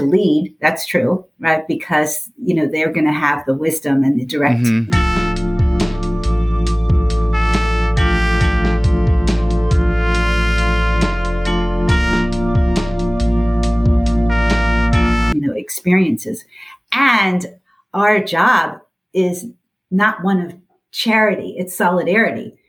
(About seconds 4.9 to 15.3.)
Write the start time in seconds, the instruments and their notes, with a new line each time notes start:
4.92 sub bass D1, vibraphone F3 A3 D4, analog synth pad A4 D5 F5 D6, muted trumpet A4, kick, closed hi-hat
4.97 vibraphone F4
5.16 snare
5.36 closed hi-hat
5.59 kick
5.80 snare, closed hi-hat
6.03 closed hi-hat
6.23 sub bass A1, closed hi-hat
6.67 closed hi-hat
6.90 kick
7.10 closed hi-hat
7.34 muted trumpet A4
7.53 snare, closed hi-hat
7.97 vibraphone F3 A3 D4 F4, muted trumpet G4, kick, closed hi-hat
8.40 vibraphone F3 A3 D4, analog synth pad C6, kick, closed hi-hat
8.44 vibraphone F4
8.65 snare
8.84 kick, closed hi-hat
9.07 kick
9.27 snare, closed hi-hat
9.50 closed hi-hat
9.71 sub bass A1, muted trumpet F4, kick, closed hi-hat
10.15 closed hi-hat
10.58 closed hi-hat
11.01 sub bass F1, snare, closed hi-hat
11.25 closed hi-hat
11.45 vibraphone F3 A3 D4 F4, closed hi-hat
11.88 sub bass D1, vibraphone F3 A#3 D4, analog synth pad A#3 D6, muted trumpet A#4, kick, closed hi-hat
11.92 vibraphone F4
12.13 snare
12.33 closed hi-hat
12.55 kick
12.76 snare, closed hi-hat
12.99 closed hi-hat
13.20 sub bass A1, closed hi-hat
13.63 closed hi-hat
13.86 kick
14.06 closed hi-hat
14.31 muted trumpet A#4
14.50 snare, closed hi-hat
14.93 vibraphone F3 A#3 D4 F4, muted trumpet A4, kick, closed hi-hat